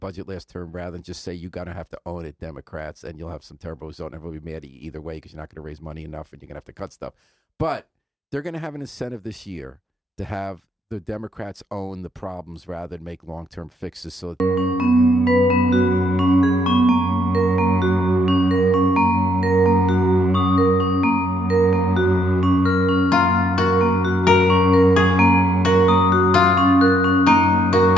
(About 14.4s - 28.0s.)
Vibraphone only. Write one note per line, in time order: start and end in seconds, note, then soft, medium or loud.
14.40 14.54 A#4 medium
14.57 14.77 C#4 medium
14.80 15.20 B3 medium
15.27 15.47 B4 medium
15.50 15.70 B3 medium
15.73 16.13 F#4 medium
16.19 16.39 C#4 medium
16.43 16.63 G#4 medium
16.66 16.86 B3 medium
16.89 17.29 A#3 medium
17.35 17.55 A#4 medium
17.58 17.78 A#3 medium
17.82 18.21 F#4 medium
18.28 18.48 C#4 medium
18.51 18.71 A#4 medium
18.74 18.94 C#4 medium
18.96 19.36 A#3 medium
19.43 19.63 A#4 medium
19.66 19.86 A#3 medium
19.89 20.29 F#4 medium
20.35 20.55 C#4 medium
20.58 20.78 A#4 medium
20.80 21.01 C#4 medium
21.04 21.44 A#3 medium
21.50 21.70 A#4 medium
21.73 21.93 A#3 medium
21.96 22.36 F#4 medium
22.43 22.63 C#4 medium
22.65 22.85 A#4 medium
22.89 23.09 C#4 medium
23.12 23.52 A#3 medium
23.58 23.78 A#4 medium
23.81 24.01 A#3 medium
24.05 24.44 F#4 medium
24.50 24.70 C#4 medium
24.74 24.93 A#4 medium
24.96 25.16 C#4 medium
25.19 25.59 A#3 medium
25.66 25.85 A#4 medium
25.89 26.08 A#3 medium
26.12 26.52 F#4 medium
26.58 26.78 C#4 medium
26.81 27.01 A#4 medium
27.04 27.24 C#4 medium
27.27 27.67 A#3 medium
27.73 27.93 A#4 medium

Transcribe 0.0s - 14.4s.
budget last term, rather than just say you're going to have to own it, Democrats, and you'll have some terrible result, and everyone will be mad at you either way because you're not going to raise money enough, and you're going to have to cut stuff. But they're going to have an incentive this year to have the Democrats own the problems rather than make long term fixes so that